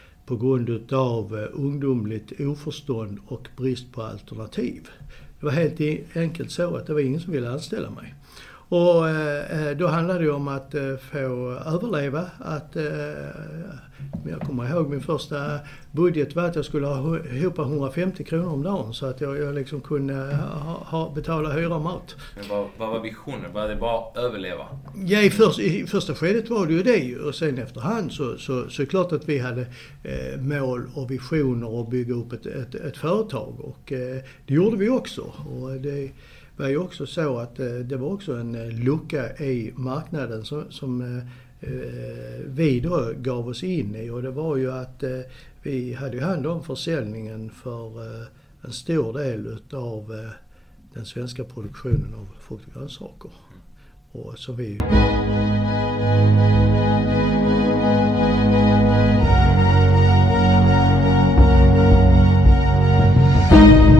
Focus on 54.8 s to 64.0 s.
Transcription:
Already playing: D#3 G#3 B3 G#4
54.90 G#1 G#2 G#3 B3 B4 D#5 G#5, taiko
55.27 B4 D#5 G#5
55.63 B4 D#5 G#5
55.97 G#1 G#2 B4 D#5 G#5
56.35 B4 D#5 G#5
56.54 taiko
56.72 B4 D#5 G#5
57.06 G#1 G#2 B4 D#5 G#5
57.43 B4 D#5 G#5
57.77 B4 D#5 G#5
58.13 G#1 G#2 B4 D#5 G#5
58.49 B4 D#5 G#5
58.85 B4 D#5 G#5
59.20 F#1 F#2 A#3 C#4 A#4 F#5 A#5, taiko
59.56 A#4 F#5 A#5
59.92 A#4 F#5 A#5
60.29 F#1 F#2 A#4 F#5 A#5
60.64 A#4 F#5 A#5
61.00 A#4 F#5 A#5
61.36 F#1 F#2 A#4 F#5 A#5, taiko, reverse cymbal
61.74 A#4 F#5 A#5
61.91 taiko
62.09 A#4 F#5 A#5
62.45 F#1 F#2 A#4 F#5 A#5, taiko
62.80 A#4 F#5 A#5
62.99 taiko low-mid
63.16 A#4 F#5 A#5, taiko mid
63.35 taiko low
63.51 G#1 G#2 D#4 D#5, concert bass drum, taiko, crash, impact
63.70 G#2, taiko mid
63.87 G#1 G#2, taiko mid

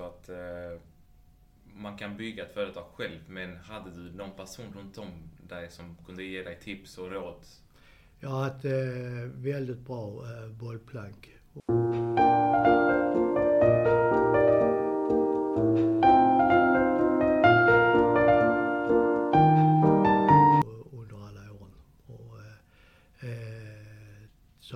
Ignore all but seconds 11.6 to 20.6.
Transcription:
11.69 A#2
12.17 A#3 D4 F4 G5
12.53 F5
12.65 A#3 D4 F4 F5
12.89 C5
13.14 A#3 D4 F4
13.36 D5
13.61 A#2 D#5
13.85 A#4
14.11 A#3 D#4 G4
14.34 D5
14.48 D#5
14.61 A#3 D#4 G4
15.09 A#3 D#4 G4
15.56 A2
16.03 C4 D#4 F4 G5
16.39 F5
16.50 C4 D#4 F4 F5
16.75 C5
16.99 C4 D#4 F4
17.21 D#5
17.44 A#2 F5
17.68 A#4
17.93 A#3 D4 F4
18.16 D5
18.28 F5
18.41 A#3 D4 F4
18.89 A#3 D4 F4
19.33 D#3 G5
19.82 G3 A#3 D#4
20.05 A5
20.29 D3 A#5

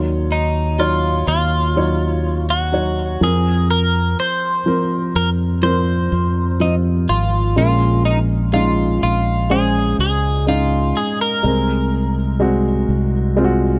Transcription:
Already playing: D#2 D#3 F#3 D#4 C#5
0.32 D#4
0.79 F#3 D#4 F4 C#5
1.27 D#2 F4
1.76 F#3 D#4 C#5
2.50 F#4
2.72 F#3 D#4 C#5
3.21 F2 F3 C4 G#4 A#4
3.71 A#4
4.20 C5
4.66 F3 C4 A#4
5.15 F2 A#4
5.63 F3 C4 A#4 C5
6.12 F2
6.60 F3 C4 D#4 F4
7.09 G#1 F4
7.56 A#1 A#2 G#3 C#4 F4 A#4
8.05 D#4
8.53 G#3 C#4 D#4 F4
9.03 A#1 F4
9.50 G#3 C#4 G#4 C5
9.99 C#2 G#4
10.47 G#3 C#4 D#4 F4
10.97 G#4
11.21 A#4
11.43 C2 C3 G#3 C4 A#4
12.40 G#3 C4 F#4
12.88 C2
13.36 G#3 C4 F4
13.44 F#4

